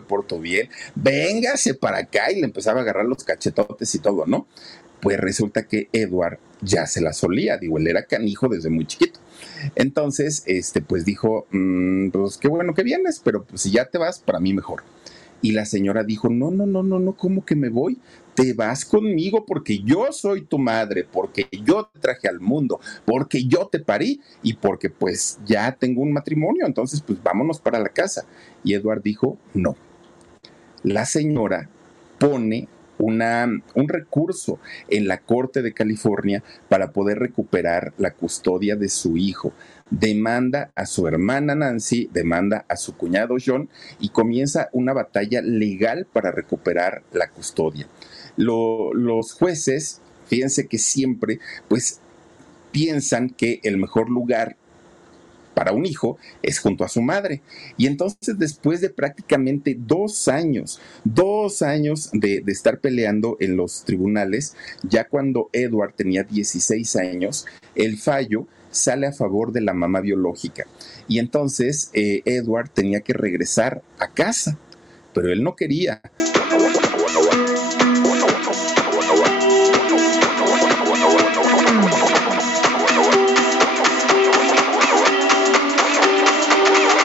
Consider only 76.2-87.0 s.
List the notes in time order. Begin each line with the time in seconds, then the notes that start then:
Already playing: B3 E4 E5, riser
76.26 closed hi-hat, cabasa
76.35 E1 B5, kick, clap, cabasa
76.50 E4, closed hi-hat, cabasa
76.59 open hi-hat
76.74 E1, closed hi-hat, cabasa
76.84 E1, kick, clap, cabasa
76.98 E2, closed hi-hat, cabasa
77.08 open hi-hat
77.23 closed hi-hat, cabasa
77.32 B3, kick, clap, cabasa
77.47 B3, closed hi-hat, cabasa
77.56 open hi-hat
77.71 closed hi-hat, cabasa
77.80 B3, kick, clap, cabasa
77.95 closed hi-hat, cabasa
78.05 E1, open hi-hat
78.20 closed hi-hat, cabasa
78.28 kick, clap, cabasa
78.43 closed hi-hat, cabasa
78.53 open hi-hat
78.68 closed hi-hat, cabasa
78.77 E1, kick, clap, cabasa
78.92 E2, closed hi-hat, cabasa
79.01 open hi-hat
79.16 closed hi-hat, cabasa
79.26 G4, kick, clap, cabasa
79.41 closed hi-hat, cabasa
79.50 open hi-hat
79.65 closed hi-hat, cabasa
79.74 G1, kick, clap, cabasa
79.89 E4, closed hi-hat, cabasa
79.98 E4, open hi-hat
80.13 closed hi-hat, cabasa
80.22 E1, kick, clap, cabasa
80.37 closed hi-hat, cabasa
80.47 open hi-hat
80.61 E1, closed hi-hat, cabasa
80.71 E1, kick, clap, cabasa
80.86 E2, closed hi-hat, cabasa
80.95 open hi-hat
81.10 E4, closed hi-hat, cabasa
81.19 E2 E4, kick, clap, cabasa
81.34 closed hi-hat, cabasa
81.43 E1 B3, open hi-hat
81.58 closed hi-hat, cabasa
81.67 kick, clap, cabasa
81.82 E2, closed hi-hat, cabasa
81.92 G1, open hi-hat
82.07 closed hi-hat, cabasa
82.15 kick, clap, cabasa
82.31 closed hi-hat, cabasa
82.40 open hi-hat
82.55 closed hi-hat, cabasa
82.64 E1, kick, clap, cabasa
82.79 E2, closed hi-hat, cabasa
82.88 clap, open hi-hat
83.03 closed hi-hat, cabasa
83.12 G4, kick, clap, cabasa
83.28 closed hi-hat, cabasa
83.37 clap, open hi-hat
83.52 closed hi-hat, cabasa
83.61 G1, kick, clap, cabasa
83.76 closed hi-hat, cabasa
83.85 clap, open hi-hat
84.00 closed hi-hat, cabasa
84.09 E1 G4, kick, clap, cabasa
84.24 closed hi-hat, cabasa
84.34 clap, open hi-hat
84.48 E1, closed hi-hat, cabasa
84.57 E1, kick, clap, cabasa
84.73 E2, closed hi-hat, cabasa
84.82 clap, open hi-hat
84.97 closed hi-hat, cabasa
85.06 G4, kick, clap, cabasa
85.21 closed hi-hat, cabasa
85.30 clap, open hi-hat
85.45 closed hi-hat, cabasa
85.54 kick, clap, cabasa
85.70 closed hi-hat, cabasa
85.79 E1, clap, open hi-hat
85.94 closed hi-hat, cabasa
86.03 G4, kick, clap, cabasa
86.18 closed hi-hat, cabasa
86.27 clap, open hi-hat
86.42 closed hi-hat, cabasa
86.51 E1 G4, kick, clap, cabasa
86.66 E2, clap, closed hi-hat, cabasa
86.76 clap, open hi-hat
86.90 clap, closed hi-hat, cabasa
87.00 G4, kick, clap, cabasa